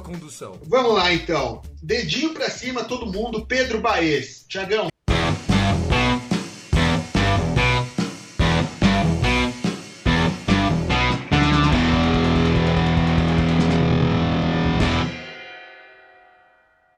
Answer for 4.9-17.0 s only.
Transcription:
5.08 5.28 E1 medium
5.08 5.29 E2 loud
5.08 kick loud
5.08 open hi-hat medium
5.29 muted distorted electric guitar stroke medium
5.29 snare soft
5.49 5.68 G1 loud
5.49 5.71 G2 loud
5.49 snare loud
5.49 open hi-hat medium
5.70 5.89 E1 medium
5.70 5.88 E2 medium
5.90 6.10 B1 loud
5.90 6.12 B2 loud
5.90 kick loud
5.90 open hi-hat medium
6.31 snare loud
6.31 open hi-hat medium
6.73 6.93 E1 medium
6.73 6.94 E2 loud
6.73 kick loud
6.73 open hi-hat medium
6.95 muted distorted electric guitar stroke medium
7.14 7.35 G1 loud
7.14 7.36 G2 loud
7.14 snare loud
7.14 open hi-hat medium
7.35 7.55 E1 medium
7.35 7.53 E2 medium
7.56 7.76 B1 loud
7.56 7.77 B2 loud
7.56 kick loud
7.56 open hi-hat medium
7.98 snare loud
7.98 open hi-hat medium
8.39 8.59 E1 medium
8.39 8.60 E2 loud
8.39 kick loud
8.39 open hi-hat medium
8.61 muted distorted electric guitar stroke medium
8.61 snare soft
8.81 9.01 G1 loud
8.81 9.02 G2 loud
8.81 snare loud
8.81 open hi-hat medium
9.03 9.22 E1 medium
9.03 9.19 E2 medium
9.22 9.42 B1 medium
9.22 9.43 B2 loud
9.22 kick medium
9.22 open hi-hat medium
9.64 snare loud
9.64 open hi-hat medium
10.06 10.26 E1 medium
10.06 10.26 E2 loud
10.06 kick loud
10.06 open hi-hat medium
10.27 muted distorted electric guitar stroke medium
10.27 muted picked electric bass stroke soft
10.27 snare soft
10.48 10.67 G1 medium
10.48 10.68 G2 loud
10.48 snare loud
10.48 open hi-hat medium
10.69 10.88 E1 medium
10.69 10.86 E2 medium
10.90 11.09 B1 medium
10.90 11.10 B2 loud
10.90 snare medium
11.10 snare medium
11.32 11.70 D2 loud
11.32 11.72 D3 loud
11.32 snare medium
11.42 snare medium
11.52 snare loud
11.62 snare medium
11.71 14.71 E1 loud
11.71 14.80 E2 loud
11.71 14.82 B2 loud
11.71 kick loud
11.71 crash medium
11.75 14.84 E3 loud
11.93 kick medium
11.93 crash soft
12.03 crash soft
12.14 kick medium
12.14 crash soft
12.24 crash soft
12.35 kick medium
12.35 crash medium
12.45 crash medium
12.56 kick medium
12.56 crash soft
12.67 crash medium
12.76 kick medium
12.76 crash soft
12.86 crash medium
12.97 kick medium
12.97 crash medium
13.07 crash soft
13.18 kick medium
13.18 crash medium
13.28 crash medium
13.38 kick medium
13.38 crash medium
13.48 crash medium
13.59 snare medium
13.69 snare medium
13.80 high tom loud
13.90 high tom loud
14.01 high tom loud
14.11 mid tom loud
14.22 mid tom medium
14.33 mid tom loud
14.42 mid tom loud
14.53 mid tom loud
14.64 floor tom loud
14.74 floor tom loud
14.80 14.97 E1 medium
14.80 14.99 E2 medium
14.80 15.00 B2 loud
14.80 kick loud
14.80 snare loud
14.80 crash loud
14.85 15.01 E3 medium

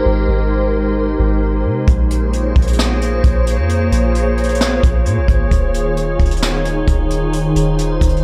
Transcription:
0.00 1.84 G#3 medium
0.00 1.84 D#4 medium
0.00 1.84 G4 medium
0.00 1.84 A#4 medium
0.00 1.84 C5 medium
0.06 0.28 G#1 loud
0.28 1.16 G#1 loud
1.19 1.66 G#1 loud
1.65 1.87 C3 medium
1.88 2.53 A#1 loud
1.88 5.48 A#3 medium
1.88 8.24 F4 medium
1.88 8.24 G#4 medium
1.88 5.48 C5 medium
1.88 7.29 C#5 medium
1.88 kick loud
1.88 closed hi-hat medium
2.11 closed hi-hat medium
2.33 closed hi-hat medium
2.56 3.21 A#1 loud
2.56 kick medium
2.56 closed hi-hat soft
2.62 closed hi-hat medium
2.67 closed hi-hat medium
2.73 closed hi-hat medium
2.79 snare loud
3.01 closed hi-hat medium
3.24 3.60 A#1 loud
3.24 kick loud
3.24 closed hi-hat medium
3.47 closed hi-hat medium
3.58 3.90 F2 loud
3.69 closed hi-hat medium
3.92 4.79 A#1 loud
3.92 closed hi-hat medium
4.15 closed hi-hat medium
4.38 closed hi-hat soft
4.43 closed hi-hat medium
4.49 closed hi-hat medium
4.55 closed hi-hat medium
4.61 snare loud
4.83 5.07 A#1 loud
4.83 kick loud
4.83 closed hi-hat medium
5.06 5.19 A#2 loud
5.06 closed hi-hat medium
5.17 5.28 A#1 loud
5.28 5.50 G#1 loud
5.28 kick medium
5.28 closed hi-hat medium
5.51 6.17 D#1 loud
5.51 8.24 D#3 medium
5.51 8.24 D#4 medium
5.51 kick loud
5.51 closed hi-hat medium
5.74 closed hi-hat medium
5.97 closed hi-hat medium
6.20 6.85 D#1 loud
6.20 kick medium
6.20 closed hi-hat soft
6.25 closed hi-hat medium
6.31 closed hi-hat medium
6.37 closed hi-hat medium
6.42 snare loud
6.65 closed hi-hat medium
6.87 7.53 D#1 loud
6.87 kick loud
6.87 closed hi-hat medium
7.10 closed hi-hat medium
7.33 8.24 C5 medium
7.33 closed hi-hat medium
7.56 7.99 D#1 loud
7.56 closed hi-hat medium
7.79 closed hi-hat medium
8.01 8.24 D#1 loud
8.01 kick medium
8.01 closed hi-hat medium
8.09 closed hi-hat medium
8.17 closed hi-hat soft

